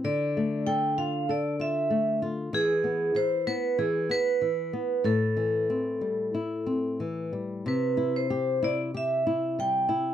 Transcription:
<<
  \new Staff \with { instrumentName = "Vibraphone" } { \time 4/4 \key a \minor \tempo 4 = 95 d''4 g''8 f''8 d''8 e''4 r8 | gis'4 c''8 b'8 gis'8 b'4. | a'2. r4 | \key c \major b'8. c''8. d''8 e''4 g''4 | }
  \new Staff \with { instrumentName = "Nylon-string guitar" } { \time 4/4 \key a \minor d8 a8 a'8 f'8 a'8 f'8 a8 f'8 | e8 b8 e8 b8 e8 b8 e8 b8 | a,8 e8 c'8 g8 e'8 c'8 e8 g8 | \key c \major c8 e'8 g'8 e'8 g'8 e'8 g8 e'8 | }
>>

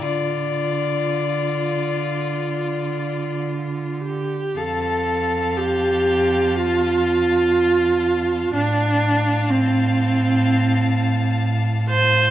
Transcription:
<<
  \new Staff \with { instrumentName = "Violin" } { \time 4/4 \key d \minor \tempo 4 = 61 d''2. r4 | \key f \major a''1 | a''1 | }
  \new Staff \with { instrumentName = "Violin" } { \time 4/4 \key d \minor f'2.~ f'8 r8 | \key f \major f''1 | f''1 | }
  \new Staff \with { instrumentName = "Viola" } { \time 4/4 \key d \minor f'2.~ f'8 g'8 | \key f \major a'4 g'4 f'2 | d'4 c'2 r8 c''8 | }
  \new Staff \with { instrumentName = "Cello" } { \clef bass \time 4/4 \key d \minor d1 | \key f \major f,1 | a,1 | }
>>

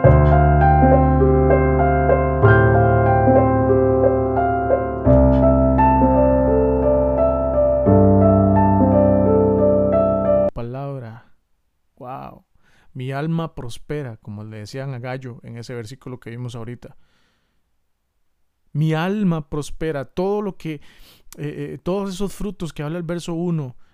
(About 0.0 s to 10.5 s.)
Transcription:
<<
  \new Staff \with { instrumentName = "Grand piano" } { \time 4/4 \key c \major \tempo 4 = 45 << { r8 g''8 r4 <c''' f''' g'''>2 | r8 a''8 r2. | } \\ { c''16 f''8 c''16 g'16 c''16 f''16 c''16 g'16 f''16 g''16 c''16 g'16 c''16 f''16 c''16 | d''16 e''8 d''16 a'16 d''16 e''16 d''16 a'16 e''16 a''16 d''16 a'16 d''16 e''16 d''16 | } >> }
  \new Staff \with { instrumentName = "Grand piano" } { \clef bass \time 4/4 \key c \major \tuplet 3/2 { d,4 c'8 } r4 \tuplet 3/2 { a,4 c'8 } r4 | \tuplet 3/2 { c,4 c'8 } r4 \tuplet 3/2 { g,4 c'8 } r4 | }
>>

